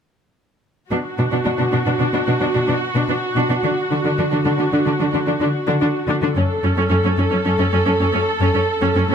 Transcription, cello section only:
0.91 B2
1.18 B2
1.32 B2
1.46 B2
1.59 B2
1.73 B2
1.86 B2
1.99 B2
2.13 B2
2.27 B2
2.41 B2
2.55 B2
2.68 B2
2.95 B2
3.09 B2
3.36 B2
3.50 B2
3.63 D3
3.90 D3
4.04 D3
4.18 D3
4.31 D3
4.45 D3
4.58 D3
4.72 D3
4.86 D3
5.00 D3
5.13 D3
5.27 D3
5.40 D3
5.68 D3
5.81 D3
6.08 D3
6.22 D3
6.35 F#2
6.63 F#2
6.76 F#2
6.90 F#2
7.04 F#2
7.17 F#2
7.31 F#2
7.45 F#2
7.58 F#2
7.72 F#2
7.86 F#2
7.99 F#2
8.13 F#2
8.40 F#2
8.54 F#2
8.81 F#2
8.95 F#2
9.08 A2

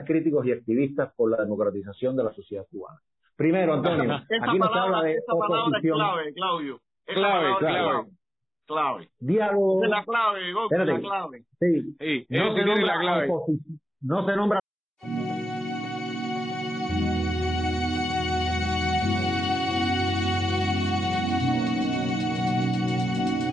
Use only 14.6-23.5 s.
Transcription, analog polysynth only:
15.02 A#3 C#4 D#4 F#4
16.88 E2 G#3 B3 D#4 F#4
19.00 F#2 G#3 B3 C#4 E4
21.39 B2 F#3 A#3 C#4 D#4

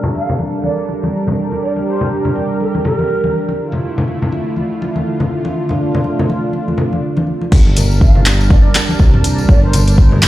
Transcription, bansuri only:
0.14 F5
0.64 D5
1.62 D5
1.87 C5
2.61 A#4
2.85 A#4
8.01 F5
8.51 D5
9.49 D5
9.63 C5
9.98 C5

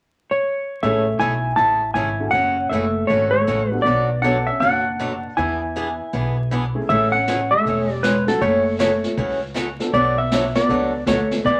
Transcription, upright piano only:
0.82 C#4 E4 G#4 A4
2.20 C#4 E4 F#4 A4
3.71 B3 D4 F#4 A4
4.24 B3 D4 F#4 A4
6.75 A3 C#4 E4 G#4
8.27 A3 C#4 E4 F#4
9.79 B3 D4 F#4 A4
10.68 B3 D4 F#4 A4

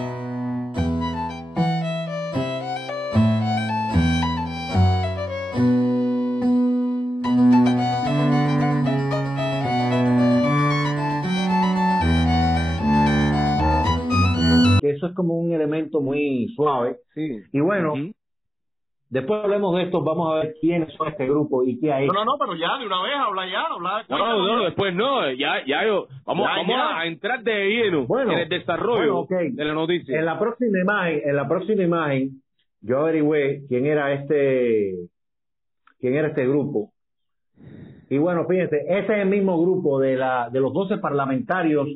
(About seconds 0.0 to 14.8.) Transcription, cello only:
Already playing: B2
0.77 E2
1.57 E3
2.36 C3
3.15 A2
3.94 E2
4.75 F#2
5.57 B2
6.42 B3
7.25 B2
8.06 D3
8.85 C#3
9.65 B2
10.45 D3
11.25 F#3
12.02 E2
12.82 D2
13.59 D#2
13.86 E2
14.11 F#2
14.37 E2
14.63 G2

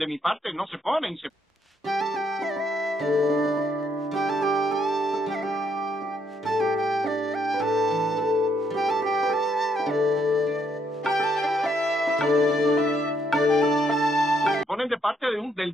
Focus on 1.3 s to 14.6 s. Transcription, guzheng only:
1.85 G3
2.99 D3
4.11 G3
5.26 G3
6.43 A2
7.59 A2
7.90 E3
8.17 A3
8.70 G3
9.86 D3
10.17 A3
10.47 D4
12.18 D3
12.49 A3
12.78 D4
13.32 D3
14.45 G3

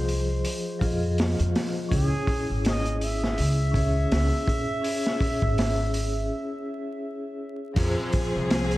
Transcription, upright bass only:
Already playing: C2
0.82 F2
1.40 F2
1.92 C#2
2.50 G#1
3.39 C#2
4.12 C#2
5.43 G#1
7.77 F2
8.36 C2

